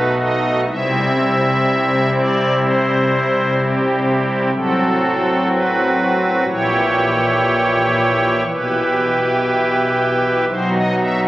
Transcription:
Already playing: B1 B2 A3 D#4 F#4 B4
0.18 D#5
0.68 C2 C3 G3 C4 E4 E5
2.14 D5
2.62 C5
3.56 G4
4.53 A1 A2 F#3 C4 F#4 A4
5.52 B4
6.47 A#1 A#2 E3 E4 G4 C#5
8.47 B1 B2 E3 E4 G4 B4
10.48 B1 B2 F#3 D#4 F#4 C5
10.74 D#5
10.99 E5

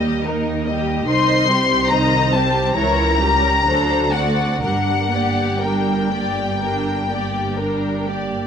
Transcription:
Already playing: D#2 G3 A#3 G4 D#5
0.25 A#3 D#4 A#4
0.67 G3 A#3 G4 D#5
1.07 C2 D#3 D#4 C5 D#5 C6
1.48 G3 C4 G4 C5
1.90 D#3 D#4 C5 D#5 A#5
2.33 G3 C4 G4 C5 A5
2.76 C#2 E3 E4 A#4 C#5 A#5
3.20 G3 C#4 G4 A#4
3.66 D2 F#3 D4 A4 C5
4.13 A3 C4 F#4 D5 F#5
4.62 G1 G2 G3 D4 A#4 F#5
5.12 A#3 G4 D5
5.61 G3 D4 A#4 G5
6.11 A#3 G4 D5
6.61 G3 D4 A#4
7.10 A#3 G4 D5
7.58 G3 D4 A#4
8.06 A#3 G4 D5

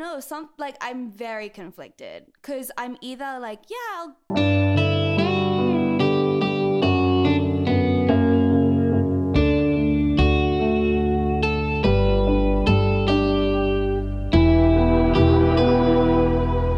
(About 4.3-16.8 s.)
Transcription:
4.34 G2 D4
4.75 D3 E4
5.17 G3 F#4
5.59 B3
5.76 E4
5.99 D3 G4
6.41 G3 G4
6.82 F#2 F#4
7.24 D3 D4
7.67 F#2 B3
8.09 F#2 A#3
8.51 C#3
8.92 F#2
9.34 D2 D3 D4
9.76 A3
10.18 D2 D3 F#4
10.60 A3
11.43 A4
11.84 G1 G3 B4
12.27 D4
12.67 G1 G3 A4
13.08 D4 G4
14.33 E1 E3 E4 G4 B4
14.76 B3
15.15 E1 E3 G4
15.57 B3 B4

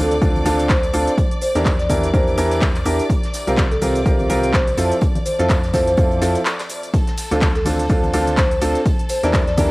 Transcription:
Already playing: D2 D3 C4 D4 F4 A4 D5 D6
0.11 closed hi-hat, tambourine, shaker
0.21 D2 D3 C4 D4 F4 A4, kick, closed hi-hat, tambourine, shaker
0.36 tambourine, high conga, shaker
0.45 D2 D3 C4 D4 F4 A4, closed hi-hat, open hi-hat, tambourine, high conga, shaker
0.59 closed hi-hat, tambourine, shaker
0.69 C5, kick, snare, clap, closed hi-hat, tambourine, shaker
0.83 closed hi-hat, tambourine, shaker
0.93 D2 C4 D4 F4 A4, closed hi-hat, open hi-hat, tambourine, shaker
1.07 closed hi-hat, tambourine, shaker
1.18 kick, closed hi-hat, tambourine, shaker
1.31 closed hi-hat, shaker
1.41 C5, closed hi-hat, open hi-hat, tambourine, shaker
1.55 E2 E3 D4 E4 G4 A#4 D5, snare, closed hi-hat, tambourine, shaker
1.65 kick, snare, clap, closed hi-hat, tambourine, shaker
1.79 D5, snare, closed hi-hat, shaker
1.90 E2 E3 D4 E4 G4 A#4 D5, kick, closed hi-hat, open hi-hat, tambourine, high conga, shaker
2.03 snare, closed hi-hat, tambourine, shaker
2.13 E2 E3 D4 E4 G4 A#4 C5, kick, closed hi-hat, tambourine, shaker
2.27 tambourine, shaker
2.38 E2 E3 D4 E4 G4 A#4, closed hi-hat, open hi-hat, tambourine, shaker
2.51 snare, closed hi-hat, tambourine, shaker
2.61 kick, snare, clap, closed hi-hat, tambourine, shaker
2.75 clap, closed hi-hat, tambourine, shaker
2.85 E2 D4 E4 G4 A#4, closed hi-hat, open hi-hat, tambourine, shaker
2.99 closed hi-hat, tambourine, shaker
3.10 kick, closed hi-hat, tambourine, shaker
3.23 snare, closed hi-hat, shaker
3.34 snare, closed hi-hat, open hi-hat, tambourine, shaker
3.47 C2 C3 C4 F4 G4 A#4, closed hi-hat, tambourine, shaker
3.57 kick, snare, clap, closed hi-hat, tambourine, shaker
3.71 A4, snare, closed hi-hat, shaker
3.81 C2 C3 C4 F4 G4 A#4, open hi-hat, tambourine, high conga, shaker
3.95 closed hi-hat, tambourine, shaker
4.06 C2 C3 C4 F4 G4 A#4, kick, closed hi-hat, tambourine, shaker
4.19 tambourine, high conga, shaker
4.29 C2 C3 C4 F4 G4 A#4, closed hi-hat, open hi-hat, tambourine, high conga, shaker
4.43 closed hi-hat, tambourine, shaker
4.54 C5, kick, snare, clap, closed hi-hat, tambourine, shaker
4.67 closed hi-hat, tambourine, shaker
4.77 F2 F3 C4 E4 F4 A4, closed hi-hat, open hi-hat, tambourine, shaker
4.91 closed hi-hat, tambourine, shaker
5.01 kick, closed hi-hat, tambourine, shaker
5.15 closed hi-hat, tambourine, high conga, shaker
5.26 C5, closed hi-hat, open hi-hat, tambourine, shaker
5.38 F2 F3 C4 E4 F4 A4, snare, closed hi-hat, tambourine, shaker
5.49 kick, snare, clap, closed hi-hat, tambourine, shaker
5.63 snare, closed hi-hat, tambourine, shaker
5.73 F2 F3 C4 E4 F4 A4 C5, kick, snare, closed hi-hat, open hi-hat, tambourine, high conga, shaker
5.87 C5, snare, closed hi-hat, tambourine, shaker
5.97 F2 F3 C4 E4 F4 A4, kick, closed hi-hat, tambourine, shaker
6.11 tambourine, shaker
6.21 F2 F3 C4 E4 F4 A4, snare, closed hi-hat, open hi-hat, tambourine, shaker
6.35 snare, closed hi-hat, tambourine, shaker
6.45 snare, clap, closed hi-hat, tambourine, shaker
6.59 snare, clap, closed hi-hat, tambourine, shaker
6.69 closed hi-hat, open hi-hat, tambourine, shaker
6.83 closed hi-hat, tambourine, shaker
6.93 A4 A5, kick, closed hi-hat, ride, tambourine, shaker
7.07 snare, closed hi-hat, shaker
7.17 snare, closed hi-hat, open hi-hat, ride, tambourine, shaker
7.31 D2 D3 C4 D4 F4 A4, closed hi-hat, tambourine, shaker
7.41 kick, snare, clap, closed hi-hat, ride, tambourine, shaker
7.55 A4, snare, closed hi-hat, shaker
7.65 D2 D3 C4 D4 F4 A4, open hi-hat, ride, tambourine, high conga, shaker
7.79 closed hi-hat, tambourine, shaker
7.89 D2 D3 C4 D4 F4 A4, kick, closed hi-hat, ride, tambourine, shaker
8.03 tambourine, high conga, shaker
8.14 D2 D3 C4 D4 F4 A4, closed hi-hat, open hi-hat, ride, tambourine, high conga, shaker
8.27 closed hi-hat, tambourine, shaker
8.37 C5, kick, snare, clap, closed hi-hat, ride, tambourine, shaker
8.51 closed hi-hat, tambourine, shaker
8.62 D2 C4 D4 F4 A4, closed hi-hat, open hi-hat, ride, tambourine, shaker
8.75 closed hi-hat, tambourine, shaker
8.86 kick, closed hi-hat, ride, tambourine, shaker
8.99 closed hi-hat, shaker
9.09 C5, closed hi-hat, open hi-hat, ride, tambourine, shaker
9.23 E2 E3 D4 E4 G4 A#4 D5, snare, closed hi-hat, tambourine, shaker
9.33 kick, snare, clap, closed hi-hat, ride, tambourine, shaker
9.47 D5, snare, closed hi-hat, shaker
9.57 E2 E3 D4 E4 G4 A#4 D5, kick, closed hi-hat, open hi-hat, ride, tambourine, high conga, shaker

